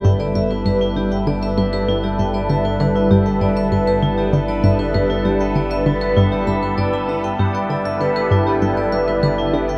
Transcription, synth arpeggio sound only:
X:1
M:4/4
L:1/16
Q:1/4=98
K:G
V:1 name="Synth arpeggio sound" clef=bass
G,, z G,,2 G,,2 D,2 D, z G,, z G,,2 G,,2 | D,2 D, z G,, z G,,2 G,,2 D,2 D, z G,, z | G,,2 G,,2 D,2 D, z G,, z G,,2 G,,2 D,2 | G,,2 D,2 D, z G,, z G,,2 G,,2 D,2 D, z |]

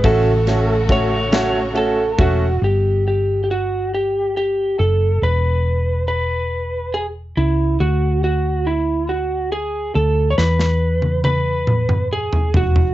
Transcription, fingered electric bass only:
X:1
M:6/8
L:1/8
Q:3/8=46
K:Emix
V:1 name="Fingered electric bass" clef=bass
A,,,4- A,,, E,,, | =G,,,4- G,,, F,,, | E,,,4- E,,, C,, | D,,4- D,, D,, |
E,,4- E,, E,,, |]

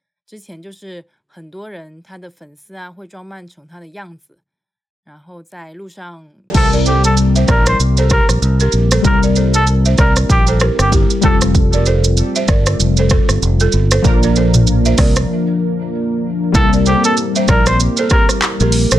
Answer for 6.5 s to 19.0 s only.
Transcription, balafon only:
X:1
M:4/4
L:1/16
Q:"Swing 16ths" 1/4=96
K:Cmix
V:1 name="Balafon"
z [Bd] [Ac] z2 [ce] [Bd] z2 [Ac] [GB] z2 [GB] z [Ac] | z [Bd] [Ac] z2 [ce] [Bd] z2 [Ac] [GB] z [EG] z [FA] z | z [Bd] [Ac] z2 [ce] [Bd] z2 [Ac] [FA] z2 [FA] z [Ac] | z [Bd] [Ac] z2 [ce] [Bd] z8 z |
z [Bd] [Ac] z2 [ce] [Bd] z2 [Ac] [GB] z2 [GB] z [Ac] |]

